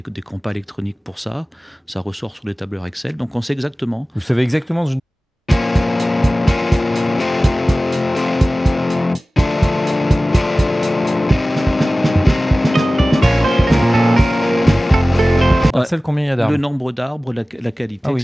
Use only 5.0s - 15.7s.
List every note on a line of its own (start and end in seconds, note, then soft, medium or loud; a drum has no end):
5.49 6.45 A#2 medium
5.49 6.47 F3 medium
5.49 6.46 A#3 medium
5.49 6.47 C#4 medium
5.49 kick medium
5.49 closed hi-hat medium
5.75 kick medium
5.75 closed hi-hat medium
6.00 closed hi-hat medium
6.24 kick medium
6.24 closed hi-hat medium
6.47 7.18 A#2 medium
6.47 7.19 F3 medium
6.47 7.19 A#3 medium
6.47 7.20 C#4 medium
6.47 kick medium
6.47 closed hi-hat medium
6.72 kick medium
6.72 closed hi-hat medium
6.96 closed hi-hat medium
7.18 8.14 F2 medium
7.18 8.14 C3 medium
7.18 8.17 F3 medium
7.18 8.16 A3 medium
7.18 8.14 C4 medium
7.18 closed hi-hat medium
7.44 kick medium
7.44 closed hi-hat medium
7.69 kick medium
7.69 closed hi-hat soft
7.92 closed hi-hat medium
8.15 9.13 F2 medium
8.15 9.12 C3 medium
8.15 9.12 F3 medium
8.15 9.12 A3 medium
8.15 9.11 C4 medium
8.15 closed hi-hat medium
8.41 kick medium
8.41 closed hi-hat medium
8.66 kick medium
8.66 closed hi-hat soft
8.90 closed hi-hat medium
9.15 closed hi-hat medium
9.36 10.32 D3 medium
9.36 10.32 F3 medium
9.36 10.33 A3 medium
9.36 10.33 D4 medium
9.36 kick medium
9.36 closed hi-hat medium
9.62 kick medium
9.62 closed hi-hat medium
9.87 closed hi-hat medium
10.11 kick medium
10.11 closed hi-hat medium
10.33 11.28 D3 medium
10.33 11.29 F3 medium
10.33 11.29 A3 medium
10.33 11.30 D4 medium
10.33 kick loud
10.33 closed hi-hat medium
10.59 kick medium
10.59 closed hi-hat medium
10.83 closed hi-hat medium
11.07 closed hi-hat medium
11.29 12.24 C3 medium
11.29 12.25 G3 medium
11.29 12.25 C4 medium
11.29 12.26 D#4 medium
11.29 kick medium
11.29 high tom soft
11.56 snare soft
11.67 kick soft
11.80 snare medium
12.04 snare medium
12.16 mid tom medium
12.25 13.20 C3 medium
12.25 13.21 G3 medium
12.25 13.21 C4 medium
12.25 13.22 D#4 medium
12.25 kick loud
12.25 snare medium
12.51 kick medium
12.64 snare medium
12.75 12.98 D#5 medium
12.75 snare medium
12.99 13.22 D5 medium
12.99 floor tom medium
13.12 snare medium
13.22 13.43 A#1 loud
13.22 13.69 A#2 medium
13.22 13.46 F3 medium
13.22 13.45 A#3 medium
13.22 13.44 C#4 medium
13.22 13.44 C#5 medium
13.22 kick loud
13.22 crash medium
13.44 13.71 F3 medium
13.44 13.71 A#3 medium
13.44 13.71 C#4 medium
13.44 13.68 C5 medium
13.59 kick medium
13.67 13.80 C#2 medium
13.67 14.15 A#2 medium
13.67 13.96 F3 medium
13.67 13.93 A#4 medium
13.67 open hi-hat medium
13.72 13.94 A#3 medium
13.72 13.92 C#4 medium
13.72 snare loud
13.82 13.92 A#2 medium
13.93 14.14 A#2 medium
13.93 14.17 F3 soft
13.93 14.17 A#3 medium
13.93 14.18 C#4 medium
13.93 14.16 A4 medium
14.16 14.43 A#2 medium
14.16 14.43 F3 medium
14.16 14.41 A#3 medium
14.16 14.40 C#4 medium
14.16 14.62 A#4 medium
14.16 kick loud
14.16 open hi-hat soft
14.42 14.64 A#2 medium
14.42 14.66 F3 medium
14.42 14.66 A#3 medium
14.42 14.67 C#4 medium
14.65 14.77 G1 medium
14.65 14.89 A#2 medium
14.65 14.90 F3 medium
14.65 14.90 A#3 medium
14.65 14.89 C#4 medium
14.65 snare loud
14.65 open hi-hat soft
14.89 15.50 F1 medium
14.89 15.11 F2 medium
14.89 15.12 C3 medium
14.89 15.13 F3 medium
14.89 15.14 A3 medium
14.89 15.14 C4 medium
14.89 kick medium
14.94 15.00 A4 medium
15.12 15.59 F2 medium
15.12 15.60 C3 medium
15.12 15.39 F3 medium
15.12 15.38 A3 medium
15.12 15.36 C4 medium
15.12 open hi-hat soft
15.19 15.39 A4 medium
15.37 15.62 F3 medium
15.37 15.62 A3 medium
15.37 15.62 C4 medium
15.41 15.70 C5 medium
15.51 kick medium
15.60 15.70 A1 medium
15.60 15.70 F2 medium
15.60 15.70 C3 medium
15.60 15.70 F3 medium
15.60 15.70 A3 medium
15.60 15.70 C4 medium
15.60 open hi-hat medium
15.65 snare loud